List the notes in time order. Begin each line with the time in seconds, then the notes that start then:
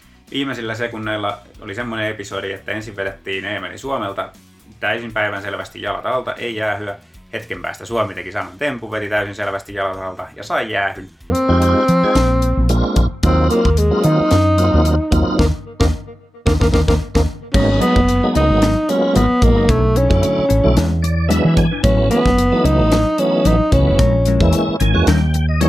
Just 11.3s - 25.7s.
11.32 C4, closed hi-hat
11.48 F2 G#3 C4 D#4 F4 G4
11.62 closed hi-hat
11.88 F3, closed hi-hat
12.03 G#3 C4 D#4 F4 G#4, muted fretless electric bass stroke
12.15 A#1, snare, closed hi-hat
12.42 closed hi-hat
12.57 A#1
12.69 G#3 A#3 C4 D4 F4, closed hi-hat
12.96 A#1, kick, closed hi-hat
13.11 muted fretless electric bass stroke
13.23 D#2 F#3 A#3 C4 D#4 F4, kick, closed hi-hat
13.50 A#3, closed hi-hat
13.65 D#2, kick
13.77 G#3, closed hi-hat
13.91 F#3 A#3 C4 D#4 F4
14.03 D#3 D#4, closed hi-hat
14.20 muted fretless electric bass stroke
14.31 F#2, snare, closed hi-hat
14.57 F#3 A#3 C4 D#4 F4, closed hi-hat
14.73 D#2
14.85 closed hi-hat
15.11 D#2 F#3 A#3 C4 D#4 F4, kick, closed hi-hat
15.28 muted fretless electric bass stroke
15.38 D#2 A#3 C4 D#4, kick, snare
15.80 D#2 A#3 C4 D#4, kick, snare
16.46 D#2 A#3 C4 D#4, kick, snare
16.60 D#2 A#3 C4 D#4, kick, snare
16.72 D#2 A#3 C4 D#4, kick, snare
16.87 D#2 A#3 C4 D#4, kick, snare
17.14 D#2 A#3 C4 D#4, kick, snare
17.54 G#1 F#3 G#3 A#3 B3 C#4 D#4 A#4, kick, crash
17.69 muted clean electric guitar stroke
17.80 F#3 B3 D#4 A#4, closed hi-hat
17.96 F#1, kick
18.08 muted clean electric guitar stroke, closed hi-hat
18.23 F#3 G#3 A#3 B3 D#4
18.35 C#2 F#3 B3 D#4 A#4, closed hi-hat
18.50 G#1, muted clean electric guitar stroke
18.62 F#3 B3 D#4 A#4, snare, closed hi-hat
18.76 muted clean electric guitar stroke
18.88 F#3 G#3 A#3 B3 C#4 F4, muted clean electric guitar stroke, closed hi-hat
19.15 G#1 F#3 B3 D#4 A#4, closed hi-hat
19.30 muted clean electric guitar stroke
19.42 B1 F#3 G#3 A#3 B3 D#4, muted clean electric guitar stroke, kick, closed hi-hat
19.57 F#1 B3 D#4 A#4
19.69 B1 A3 D4 E4 A4 C#5, kick, closed hi-hat
19.84 muted clean electric guitar stroke
19.95 C#4 D4 E4 A4 C#5, closed hi-hat
20.09 F#2 D3 F#3 A3 C#4 E4, kick
20.22 muted clean electric guitar stroke, closed hi-hat
20.38 muted fretless electric bass stroke
20.49 A1 D4 E4 A4 C#5, closed hi-hat
20.63 B1 D3 F#3 A3 C#4 E4, muted clean electric guitar stroke
20.77 E2 G#3 D4 E4 B4, snare, closed hi-hat
20.91 muted clean electric guitar stroke
21.02 D5, muted clean electric guitar stroke, closed hi-hat
21.28 E3 F#3 G#3 B3 D4 E4 B4 E5, closed hi-hat
21.44 E3, muted clean electric guitar stroke
21.57 G#5, muted clean electric guitar stroke, kick, closed hi-hat
21.71 D4 E4 B4
21.83 A1 E3 F#3 A3 B3 C#4 E4 B4, kick, closed hi-hat
22.10 F#3 B3 C#4 E4 B4, closed hi-hat
22.25 F#1, muted clean electric guitar stroke, kick, snare
22.37 muted clean electric guitar stroke, closed hi-hat
22.52 E3 F#3 A3 B3 D#4
22.64 C#2 F#3 C#4 D#4 E4 B4, closed hi-hat
22.79 A1, muted clean electric guitar stroke
22.91 F#3 C#4 E4 B4, snare, closed hi-hat
23.06 muted clean electric guitar stroke
23.18 E3 F#3 A3 B3 C#4 D#4, muted clean electric guitar stroke, closed hi-hat
23.45 A1 F#3 C#4 D#4 E4 B4, closed hi-hat
23.60 muted clean electric guitar stroke, muted fretless electric bass stroke
23.71 C#2 E3 F#3 A3 B3 C#4, muted clean electric guitar stroke, kick, closed hi-hat
23.87 F#1 C#4 E4 B4
23.99 A#1 G#3 C#4 E4 A#4, kick, closed hi-hat
24.15 muted clean electric guitar stroke
24.25 G#3 C#4 E4 A#4, closed hi-hat
24.40 E2 E3 G#3 A#3 C#4 E4, muted clean electric guitar stroke, kick
24.53 muted clean electric guitar stroke, closed hi-hat
24.68 muted fretless electric bass stroke
24.80 G#1 G#3 C#4 E4 A#4 G#5, closed hi-hat
24.94 E2 E3 G#3 A#3 C#4 F#4, muted clean electric guitar stroke
25.07 D#2 G3 C#4 E4 A#4 G5, snare, closed hi-hat
25.34 muted clean electric guitar stroke, closed hi-hat
25.49 D#5
25.61 E3 G3 A#3 C#4 D#4 E4 A#4 C#5, closed hi-hat